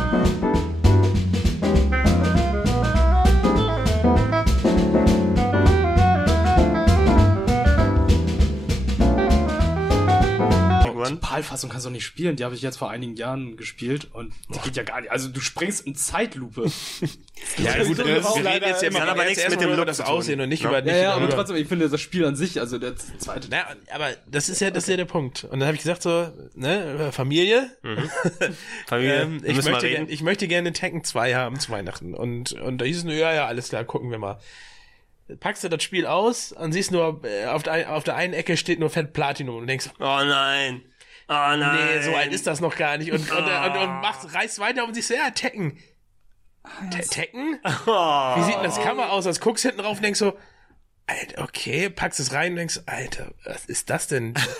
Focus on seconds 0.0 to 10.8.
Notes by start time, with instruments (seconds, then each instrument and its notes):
Already playing: upright bass B1, tenor saxophone D#4
0.11 grand piano F#3 A3 B3 D#4 F#4, muted upright bass stroke
0.23 upright bass D#2, kick, snare, hi-hat pedal
0.41 grand piano G3 B3 D4 E4 A4, muted upright bass stroke
0.54 upright bass E2, brush sweep, kick, snare
0.84 upright bass G2, grand piano G3 B3 D4 E4 F#4, kick, snare, hi-hat pedal
1.03 snare
1.14 upright bass F#2, brush sweep, kick, snare
1.33 snare
1.44 upright bass E2, kick, snare, hi-hat pedal
1.62 grand piano G#3 B3 C#4 D#4 G4, snare
1.74 upright bass C#2, brush sweep, kick, snare
1.92 tenor saxophone C4
2.04 upright bass F2, grand piano G#3 B3 C#4 D#4 F4, tenor saxophone C#4, kick, snare, hi-hat pedal
2.22 tenor saxophone D#4, snare
2.35 upright bass C#2, tenor saxophone F4, brush sweep, kick, snare
2.53 tenor saxophone G#3
2.64 upright bass A#1, tenor saxophone B3, kick, snare, hi-hat pedal
2.83 tenor saxophone D#4, snare
2.94 upright bass C2, tenor saxophone E4, brush sweep, kick, snare
3.12 tenor saxophone F#4
3.25 upright bass B1, tenor saxophone G4, kick, snare, hi-hat pedal
3.43 grand piano G3 A3 C4 D4 E4, tenor saxophone G#4, muted upright bass stroke, snare
3.55 upright bass A1, tenor saxophone A4, brush sweep, kick, snare
3.68 tenor saxophone E4
3.77 tenor saxophone C4
3.85 upright bass E2, tenor saxophone A3, kick, snare, hi-hat pedal
4.04 grand piano G3 A3 B3 C4 E4, tenor saxophone B3
4.15 upright bass A1, tenor saxophone C4, brush sweep, kick, snare
4.32 tenor saxophone E4
4.46 upright bass C2, kick, snare, hi-hat pedal
4.57 snare
4.63 grand piano F#3 A3 C4 D4 E4, muted upright bass stroke, snare
4.67 snare
4.76 upright bass D2, brush sweep, kick, snare
4.94 grand piano F#3 A3 C4 D4 E4
5.06 upright bass F#2, kick, snare, hi-hat pedal
5.36 upright bass G2, tenor saxophone B3, brush sweep, kick, snare
5.53 grand piano G3 A3 B3 D4 F#4, tenor saxophone D4
5.66 upright bass E2, tenor saxophone G4, kick, snare, hi-hat pedal
5.84 tenor saxophone F4
5.96 upright bass F#2, tenor saxophone F#4, brush sweep, kick, snare
6.15 tenor saxophone D4
6.26 upright bass E2, tenor saxophone E4, kick, snare, hi-hat pedal
6.44 tenor saxophone F#4, snare
6.56 upright bass D2, grand piano F3 A3 C4 D4 E4, tenor saxophone F4, brush sweep, kick, snare
6.74 tenor saxophone E4
6.87 upright bass F2, tenor saxophone F4, kick, snare, hi-hat pedal
6.96 upright bass D2, tenor saxophone G4
7.06 upright bass C2, grand piano G3 A3 B3 D4 E4, tenor saxophone F4, snare
7.16 upright bass G2, tenor saxophone E4, brush sweep, kick, snare
7.35 tenor saxophone G3, muted upright bass stroke
7.47 upright bass B2, tenor saxophone B3, kick, snare, hi-hat pedal
7.64 tenor saxophone D4, kick, snare
7.78 upright bass G2, grand piano G3 B3 C4 D4 E4, tenor saxophone E4, brush sweep, snare
7.96 kick
8.08 upright bass E2, kick, snare, hi-hat pedal
8.27 snare
8.38 upright bass D2, brush sweep, kick, snare
8.69 upright bass C2, kick, snare, hi-hat pedal
8.87 snare
8.99 upright bass B1, grand piano A3 B3 C#4 D4 F4, brush sweep, kick, snare
9.17 tenor saxophone G4, muted upright bass stroke
9.28 upright bass D2, tenor saxophone F4, kick, snare, hi-hat pedal
9.46 tenor saxophone D#4, snare
9.59 upright bass E2, tenor saxophone E4, brush sweep, kick, snare
9.76 tenor saxophone G4
9.90 upright bass G2, grand piano E3 C4 D4 E4 G#4, tenor saxophone G#4, kick, snare, hi-hat pedal
10.08 tenor saxophone F#4, snare
10.20 upright bass A2, tenor saxophone G4, brush sweep, kick, snare
10.39 grand piano G3 B3 C4 E4 A4, tenor saxophone B3
10.50 upright bass F#2, tenor saxophone E4, kick, snare, hi-hat pedal
10.70 tenor saxophone F#4
10.80 upright bass E2, brush sweep, kick, snare